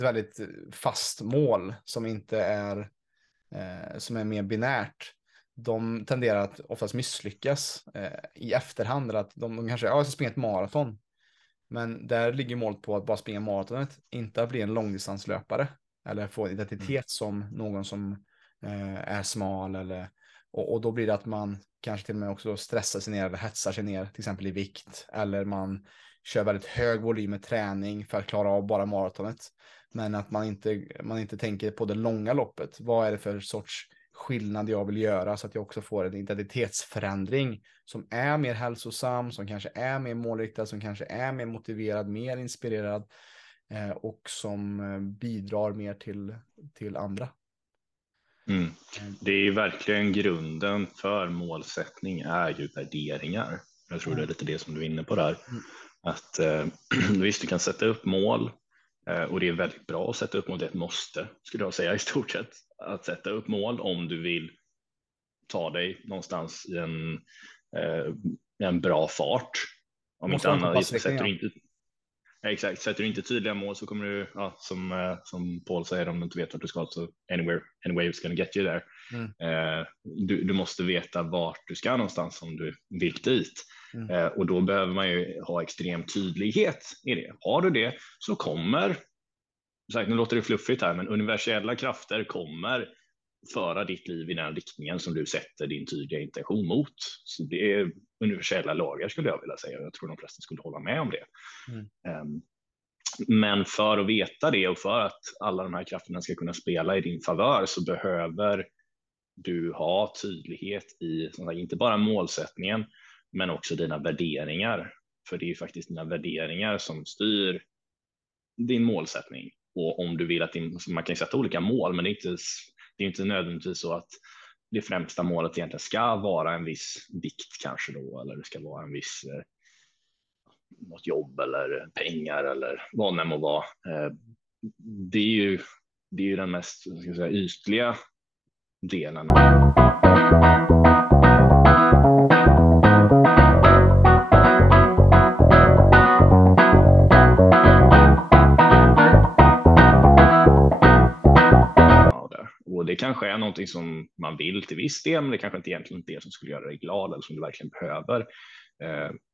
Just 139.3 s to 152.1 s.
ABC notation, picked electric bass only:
X:1
M:4/4
L:1/16
Q:"Swing 16ths" 1/4=112
K:C#m
V:1 name="Picked electric bass" clef=bass
C,,3 B,,, z F,, z E,,2 z E,,2 z C,, B,,, ^B,,, | C,,2 z C,, C,2 z C,, E,,2 G,,2 C, z C,, ^E,,, | F,,,3 E,,, z G,,, z F,,,2 z F,,,2 z E,,, E,,, ^E,,, | F,,,2 z F,,, F,,2 z F,,, F,,,2 B,,,2 F,, z F,,, ^B,,, |
C,,2 z C,,2 z B,,,2 z G,,, z C,, z E,, B,,, ^B,,, | C,,2 z C,,2 z B,,,2 z C,, z B,,, z E,, E,,, ^E,,, |]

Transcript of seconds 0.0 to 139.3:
väldigt fast mål som inte är, eh, som är mer binärt. De tenderar att oftast misslyckas eh, i efterhand. Att de, de kanske, ja jag ska springa ett maraton. Men där ligger målet på att bara springa maratonet, inte att bli en långdistanslöpare. Eller få identitet mm. som någon som eh, är smal eller och, och, då blir det att man kanske till och med också stressar sig ner eller hetsar sig ner, till exempel i vikt. Eller man kör väldigt hög volym med träning för att klara av bara maratonet. Men att man inte, man inte tänker på det långa loppet. Vad är det för sorts skillnad jag vill göra så att jag också får en identitetsförändring som är mer hälsosam, som kanske är mer målriktad, som kanske är mer motiverad, mer inspirerad eh, och som eh, bidrar mer till, till andra. Mm. Det är verkligen grunden för målsättning är ju värderingar. Jag tror det är lite det som du är inne på där. Mm. Att eh, visst, du kan sätta upp mål eh, och det är väldigt bra att sätta upp mål. Det är ett måste skulle jag säga i stort sett att sätta upp mål om du vill ta dig någonstans i en, eh, en bra fart. Om inte annat, sätter du inte, exakt, sätter du inte tydliga mål så kommer du, ja, som, eh, som Paul säger, om du inte vet vart du ska, så anywhere, anyway is gonna get you there. Mm. Eh, du, du måste veta vart du ska någonstans om du vill dit. Mm. Eh, och då behöver man ju ha extrem tydlighet i det. Har du det så kommer, sagt, nu låter det fluffigt här, men universella krafter kommer föra ditt liv i den riktningen som du sätter din tydliga intention mot. Så det är universella lagar skulle jag vilja säga. Jag tror de flesta skulle hålla med om det. Mm. Um, men för att veta det och för att alla de här krafterna ska kunna spela i din favör så behöver du ha tydlighet i, inte bara målsättningen, men också dina värderingar. För det är ju faktiskt dina värderingar som styr din målsättning. Och om du vill att din, man kan sätta olika mål, men det är inte, det är inte nödvändigtvis så att det främsta målet egentligen ska vara en viss vikt kanske då, eller det ska vara en viss eh, något jobb eller pengar eller vad det må vara. Eh, det är ju, det är ju den mest ska säga, ytliga delen